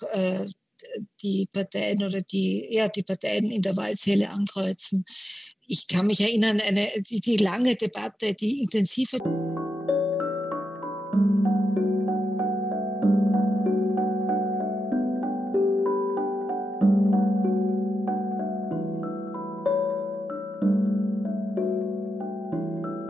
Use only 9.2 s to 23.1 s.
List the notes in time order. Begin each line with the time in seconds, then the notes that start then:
Already playing: F#5
9.25 E3 E4
9.57 C#6
9.88 C#5
10.20 E6
10.52 C#6
10.83 B5
11.13 G3 A3
11.45 F#5
11.77 F#4
12.08 F#5
12.39 F#5
12.72 E5
13.02 G3 A3
13.34 F#5
13.66 F#4
13.97 F#5
14.29 F#5
14.60 E5
14.92 B3
15.23 G5
15.54 G4
15.86 B5
16.17 G5
16.49 F#5
16.81 G3 A3
17.13 F#5
17.44 F#4
18.07 F#5
18.40 E5
18.71 E3 E4
19.03 E6
19.34 B5
19.66 C#5 B5
20.30 E6
20.62 G3 A3
21.25 E5
21.57 F#4 E5
22.20 G5
22.52 E3 E4
22.84 E6